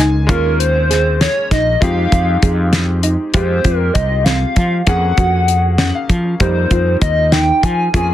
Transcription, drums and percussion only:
0.29 kick loud
0.29 closed hi-hat medium
0.60 closed hi-hat medium
0.91 snare soft
0.91 closed hi-hat medium
1.21 snare loud
1.21 closed hi-hat medium
1.51 kick medium
1.51 snare soft
1.51 closed hi-hat medium
1.82 kick loud
1.82 closed hi-hat medium
2.12 kick medium
2.12 closed hi-hat medium
2.42 kick medium
2.42 closed hi-hat medium
2.73 snare loud
2.73 closed hi-hat medium
3.03 closed hi-hat medium
3.34 kick medium
3.34 closed hi-hat medium
3.64 kick medium
3.64 closed hi-hat medium
3.95 kick medium
3.95 closed hi-hat medium
4.26 snare loud
4.26 closed hi-hat medium
4.56 kick medium
4.56 closed hi-hat medium
4.87 kick loud
4.87 closed hi-hat medium
5.17 kick medium
5.17 closed hi-hat medium
5.48 closed hi-hat medium
5.78 snare loud
5.78 closed hi-hat medium
6.09 kick medium
6.09 closed hi-hat medium
6.40 kick medium
6.40 closed hi-hat medium
6.71 kick medium
6.71 closed hi-hat medium
7.01 kick medium
7.01 closed hi-hat medium
7.32 snare loud
7.32 closed hi-hat medium
7.63 kick medium
7.63 closed hi-hat medium
7.94 kick medium
7.94 closed hi-hat medium

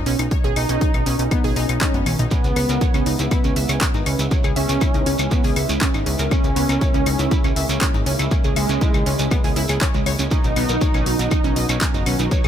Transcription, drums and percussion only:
0.06 open hi-hat loud
0.19 closed hi-hat medium
0.19 claves medium
0.31 kick loud
0.31 closed hi-hat medium
0.44 closed hi-hat soft
0.56 open hi-hat loud
0.56 claves medium
0.69 closed hi-hat medium
0.81 kick loud
0.81 closed hi-hat medium
0.94 closed hi-hat soft
0.94 claves medium
1.06 open hi-hat loud
1.19 closed hi-hat medium
1.31 kick loud
1.31 closed hi-hat medium
1.31 claves medium
1.44 open hi-hat medium
1.56 open hi-hat loud
1.69 closed hi-hat medium
1.69 claves medium
1.81 kick loud
1.81 clap loud
1.81 closed hi-hat medium
1.81 high tom medium
1.94 closed hi-hat soft
1.94 high tom medium
2.06 open hi-hat loud
2.06 mid tom medium
2.06 claves medium
2.19 closed hi-hat medium
2.19 mid tom medium
2.31 kick loud
2.31 closed hi-hat medium
2.31 shekere medium
2.44 closed hi-hat soft
2.44 shekere soft
2.56 open hi-hat loud
2.56 claves medium
2.69 closed hi-hat medium
2.69 shekere medium
2.81 kick loud
2.81 closed hi-hat medium
2.81 shekere medium
2.94 closed hi-hat soft
2.94 claves medium
2.94 shekere soft
3.06 open hi-hat loud
3.19 closed hi-hat medium
3.19 shekere medium
3.31 kick loud
3.31 closed hi-hat medium
3.31 claves medium
3.31 shekere medium
3.44 closed hi-hat soft
3.44 shekere soft
3.56 open hi-hat loud
3.69 closed hi-hat medium
3.69 claves medium
3.69 shekere medium
3.81 kick loud
3.81 clap loud
3.81 closed hi-hat medium
3.81 shekere medium
3.94 closed hi-hat soft
3.94 shekere soft
4.06 open hi-hat loud
4.06 claves medium
4.19 closed hi-hat medium
4.19 shekere medium
4.31 kick loud
4.31 closed hi-hat medium
4.31 shekere medium
4.44 closed hi-hat soft
4.44 claves medium
4.44 shekere soft
4.56 open hi-hat loud
4.69 closed hi-hat medium
4.69 shekere medium
4.81 kick loud
4.81 closed hi-hat medium
4.81 claves medium
4.81 shekere medium
4.94 closed hi-hat soft
4.94 shekere soft
5.06 open hi-hat loud
5.18 closed hi-hat medium
5.18 claves medium
5.18 shekere medium
5.31 kick loud
5.31 closed hi-hat medium
5.31 shekere medium
5.44 open hi-hat medium
5.44 shekere soft
5.56 open hi-hat loud
5.56 claves medium
5.69 closed hi-hat medium
5.69 shekere medium
5.81 kick loud
5.81 clap loud
5.81 closed hi-hat medium
5.81 shekere medium
5.94 closed hi-hat soft
5.94 claves soft
5.94 shekere soft
6.06 open hi-hat loud
6.19 closed hi-hat medium
6.19 shekere medium
6.31 kick loud
6.31 closed hi-hat medium
6.31 claves soft
6.31 shekere medium
6.44 closed hi-hat soft
6.44 shekere soft
6.56 open hi-hat loud
6.69 closed hi-hat medium
6.69 claves soft
6.69 shekere medium
6.81 kick loud
6.81 closed hi-hat medium
6.81 shekere medium
6.94 closed hi-hat soft
6.94 shekere soft
7.06 open hi-hat loud
7.06 claves medium
7.19 closed hi-hat medium
7.19 shekere medium
7.31 kick loud
7.31 closed hi-hat medium
7.31 shekere medium
7.44 closed hi-hat soft
7.44 claves medium
7.44 shekere soft
7.56 open hi-hat loud
7.69 closed hi-hat medium
7.69 shekere medium
7.81 kick loud
7.81 clap loud
7.81 closed hi-hat medium
7.81 claves soft
7.81 shekere medium
7.94 closed hi-hat soft
7.94 shekere soft
8.06 open hi-hat loud
8.19 closed hi-hat medium
8.19 claves medium
8.19 shekere medium
8.31 kick loud
8.31 closed hi-hat medium
8.31 shekere medium
8.44 closed hi-hat soft
8.44 shekere soft
8.56 open hi-hat loud
8.56 claves medium
8.69 closed hi-hat medium
8.69 shekere medium
8.81 kick loud
8.81 closed hi-hat medium
8.81 shekere medium
8.94 closed hi-hat soft
8.94 claves medium
8.94 shekere soft
9.06 open hi-hat loud
9.19 closed hi-hat medium
9.19 shekere medium
9.31 kick loud
9.31 closed hi-hat medium
9.31 claves medium
9.31 shekere medium
9.44 open hi-hat medium
9.44 shekere soft
9.56 open hi-hat loud
9.68 closed hi-hat medium
9.68 claves soft
9.68 shekere medium
9.81 kick loud
9.81 clap loud
9.81 closed hi-hat soft
9.81 shekere medium
9.94 closed hi-hat soft
9.94 shekere soft
10.06 open hi-hat loud
10.06 claves medium
10.19 closed hi-hat medium
10.19 shekere medium
10.31 kick loud
10.31 closed hi-hat medium
10.31 shekere medium
10.44 closed hi-hat soft
10.44 shekere soft
10.56 open hi-hat loud
10.56 claves medium
10.69 closed hi-hat medium
10.69 shekere medium
10.81 kick loud
10.81 closed hi-hat medium
10.81 shekere medium
10.94 closed hi-hat soft
10.94 claves medium
10.94 shekere soft
11.06 open hi-hat loud
11.19 closed hi-hat medium
11.19 shekere medium
11.31 kick loud
11.31 closed hi-hat medium
11.31 claves medium
11.31 shekere medium
11.44 closed hi-hat soft
11.44 shekere soft
11.56 open hi-hat loud
11.69 closed hi-hat medium
11.69 claves medium
11.69 shekere medium
11.81 kick loud
11.81 clap loud
11.81 closed hi-hat medium
11.81 shekere medium
11.94 closed hi-hat soft
11.94 shekere soft
12.06 open hi-hat loud
12.06 claves medium
12.19 closed hi-hat medium
12.19 shekere medium
12.31 kick loud
12.31 closed hi-hat medium
12.31 shekere medium
12.44 shekere soft

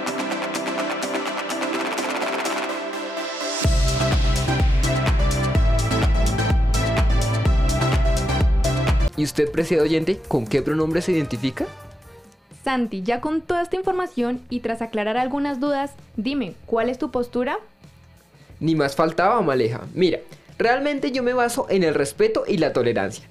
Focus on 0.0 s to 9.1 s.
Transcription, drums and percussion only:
0.07 clap medium
0.07 open hi-hat loud
0.07 shaker medium
0.19 clap medium
0.19 shaker soft
0.31 clap loud
0.31 shaker soft
0.43 clap medium
0.55 clap loud
0.55 open hi-hat medium
0.55 shaker medium
0.67 clap medium
0.67 shaker soft
0.79 clap medium
0.79 shaker soft
0.91 clap medium
1.03 clap loud
1.03 open hi-hat loud
1.03 shaker medium
1.15 clap medium
1.15 shaker soft
1.26 clap loud
1.26 shaker soft
1.38 clap medium
1.50 clap loud
1.50 open hi-hat medium
1.50 shaker medium
1.62 clap medium
1.62 shaker soft
1.74 clap loud
1.74 shaker soft
1.80 clap medium
1.86 clap medium
1.92 clap medium
1.98 clap loud
1.98 open hi-hat loud
1.98 shaker medium
2.04 clap medium
2.10 clap medium
2.10 shaker soft
2.15 clap medium
2.21 clap loud
2.21 shaker soft
2.27 clap medium
2.33 clap medium
2.39 clap medium
2.45 clap loud
2.45 open hi-hat loud
2.45 shaker medium
2.51 clap loud
2.57 clap medium
2.57 shaker soft
2.63 clap medium
3.64 kick loud
3.64 crash loud
3.64 shaker soft
3.88 open hi-hat loud
3.88 shaker medium
4.00 clap soft
4.00 shaker soft
4.12 kick loud
4.12 clap loud
4.12 shaker soft
4.36 open hi-hat medium
4.36 shaker medium
4.48 shaker soft
4.60 kick loud
4.60 shaker soft
4.83 open hi-hat loud
4.83 shaker medium
4.96 shaker soft
5.07 kick loud
5.07 clap loud
5.07 shaker soft
5.31 open hi-hat medium
5.31 shaker medium
5.43 shaker soft
5.55 kick loud
5.55 shaker soft
5.79 open hi-hat loud
5.79 shaker medium
5.91 shaker soft
6.02 kick loud
6.02 clap loud
6.02 shaker soft
6.26 open hi-hat loud
6.26 shaker medium
6.39 shaker soft
6.50 kick loud
6.50 shaker soft
6.74 open hi-hat loud
6.74 shaker medium
6.86 shaker soft
6.98 kick loud
6.98 clap loud
6.98 shaker soft
7.22 open hi-hat loud
7.22 shaker medium
7.34 shaker soft
7.45 kick loud
7.45 shaker soft
7.69 open hi-hat loud
7.69 shaker medium
7.81 clap soft
7.81 shaker soft
7.93 kick loud
7.93 clap loud
7.93 shaker soft
8.17 open hi-hat loud
8.17 shaker medium
8.29 shaker soft
8.41 kick loud
8.41 shaker soft
8.64 open hi-hat loud
8.64 shaker medium
8.77 shaker soft
8.88 kick loud
8.88 clap loud
8.88 shaker soft

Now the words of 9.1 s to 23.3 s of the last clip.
¿Y usted, preciado oyente, con qué pronombre se identifica? Santi, ya con toda esta información y tras aclarar algunas dudas, dime, ¿cuál es tu postura? Ni más faltaba, Maleja. Mira, realmente yo me baso en el respeto y la tolerancia.